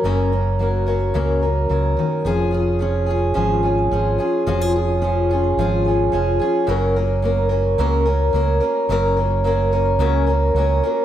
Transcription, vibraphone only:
X:1
M:4/4
L:1/16
Q:1/4=108
K:F#
V:1 name="Vibraphone"
[Aca] a2 c a A c a A c a2 c a A c | G c2 G c g G2 g G c g G c g G | c g2 c g G c g G c g G c g G c | A c2 A c a A2 a A c a A c a A |
c a2 c a A c a A c a A c a A c |]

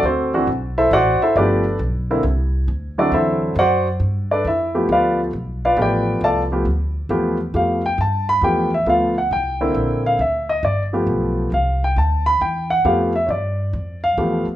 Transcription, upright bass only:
X:1
M:3/4
L:1/8
Q:"Swing" 1/4=136
K:Gmix
V:1 name="Upright bass" clef=bass
D,,2 B,,,2 A,,, z | G,,,2 B,,,2 C,,2 | D,,2 E,,2 ^F,,2 | G,,2 F,,2 D,,2 |
B,,,2 A,,,2 C,,2 | D,,2 E,,2 F,,2 | G,,2 E,,2 D,,2 | C,,2 _B,,,2 D,,2 |
G,,,2 B,,,2 C,,2 | D,,2 E,,2 F,,2 | G,,2 F,,2 E,, z |]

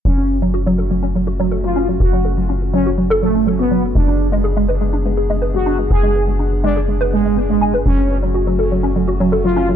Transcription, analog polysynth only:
X:1
M:4/4
L:1/16
Q:1/4=123
K:F#m
V:1 name="Analog polysynth"
C3 z8 z2 ^E2 z | F3 z3 C z3 A,2 z B,2 z | D3 z8 z2 F2 z | G3 z3 D z3 G,2 z G,2 z |
C3 z8 z2 ^E2 z |]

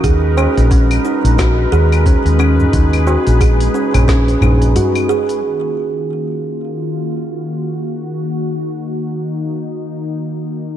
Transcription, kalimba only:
X:1
M:4/4
L:1/16
Q:"Swing 16ths" 1/4=89
K:Ebm
V:1 name="Kalimba"
A z D z D2 E z G2 A z D z D2 | E z G2 A z D z D2 E z G2 A z | z16 | z16 |]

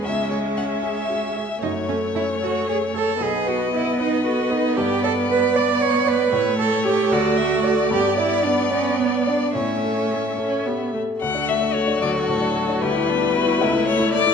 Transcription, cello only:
X:1
M:6/8
L:1/8
Q:3/8=76
K:Bmix
V:1 name="Cello"
C4- C z | D C E F G A | G F E D F D | [K:D] G A B d c B- |
B A G F3 | G E D C B, D | C3 z3 | z3 F3 |
G D F E3 |]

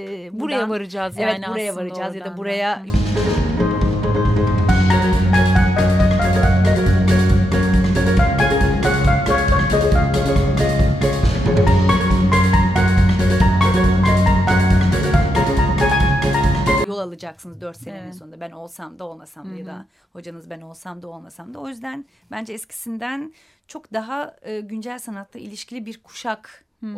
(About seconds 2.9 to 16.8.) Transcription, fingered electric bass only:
X:1
M:4/4
L:1/16
Q:1/4=138
K:Gblyd
V:1 name="Fingered electric bass" clef=bass
A,,3 E,,3 A,,2 A,,3 A,,2 A,,3 | G,,3 G, G,,6 G,,4 G,,2 | G,,3 G, G,,6 G,,4 G,,2 | D,,3 D, D,,6 D,,4 D,,2 |
D,,3 D, D,,6 D,,2 B,,,2 A,,,2 | G,,3 G, G,,6 G,,4 G,,2 | G,,3 G, G,,6 G,,4 =D,,2 | D,,3 D, D,,6 D,,4 D,,2 |]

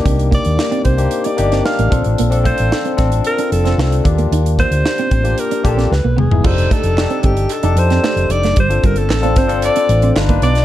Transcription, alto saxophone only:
X:1
M:4/4
L:1/16
Q:1/4=113
K:Fmix
V:1 name="Alto saxophone"
z2 d4 c3 d3 f3 z | z2 c4 z2 B2 A4 z2 | z2 c6 B2 A2 _c2 _A2 | c2 A4 G2 A2 c4 d2 |
c2 B A3 c2 d4 z2 d2 |]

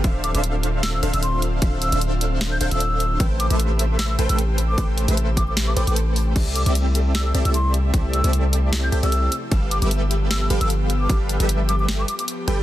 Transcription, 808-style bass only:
X:1
M:4/4
L:1/16
Q:"Swing 16ths" 1/4=152
K:C
V:1 name="808-style bass" clef=bass
D,,,3 D,,,6- D,,, D,,, D,,,4- D,,, | D,,,3 D,,,6- D,,, D,,, D,,,4- D,,, | A,,,3 A,,,6- A,,, A,,, A,,,4- A,,, | A,,,3 A,,,6- A,,, A,,, A,,,4- A,,, |
C,,3 C,,6- C,, C,, C,,4- C,, | z3 C,,6- C,, C,, C,,3 z2 | G,,,3 G,,,6- G,,, G,,, G,,,4- G,,, | z3 G,,,6- G,,, z4 G,,,2 |]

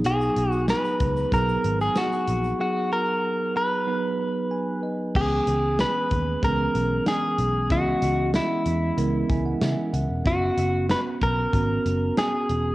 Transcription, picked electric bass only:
X:1
M:4/4
L:1/16
Q:1/4=94
K:C#dor
V:1 name="Picked electric bass" clef=bass
B,,,2 B,,,3 z C,,2 B,,,2 G,,,2 z2 A,,,2 | z16 | C,,2 C,,3 z D,,2 C,,2 B,,,2 z2 B,,,2 | C,,2 C,,3 z E,,2 C,,2 C,,2 C, z C,, E,,, |
F,,,2 F,,,3 z B,,,2 G,,,2 F,,,2 z2 E,,,2 |]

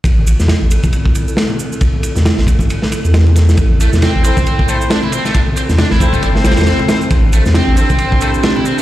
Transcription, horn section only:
X:1
M:4/4
L:1/16
Q:"Swing 16ths" 1/4=136
K:Am
V:1 name="Horn section"
z16 | z16 | z6 [CEAc] z3 [CEAc]2 z4 | z6 [CEAc]3 [CEAc] [CEAc]4 [CEAc] z |
z6 [CEAc] z3 [CEAc]2 z4 |]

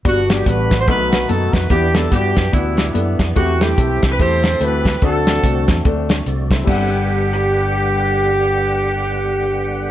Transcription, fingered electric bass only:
X:1
M:4/4
L:1/8
Q:"Swing" 1/4=145
K:G
V:1 name="Fingered electric bass" clef=bass
G,,,2 A,,,2 B,,,2 F,, =F,, | E,,2 G,, F,, D,,2 F,, =F,, | E,,2 B,,, C,, E,,2 D,,2 | D,,2 C,, E,, D,,2 C,,2 |
G,,,8- | G,,,8 |]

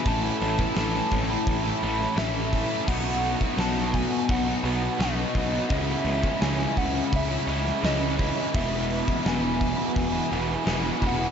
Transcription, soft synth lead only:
X:1
M:4/4
L:1/8
Q:1/4=85
K:E
V:1 name="Soft synth lead"
a2 a4 e2 | f2 a g f2 d2 | e2 g f e2 d2 | e2 g2 g3 f |]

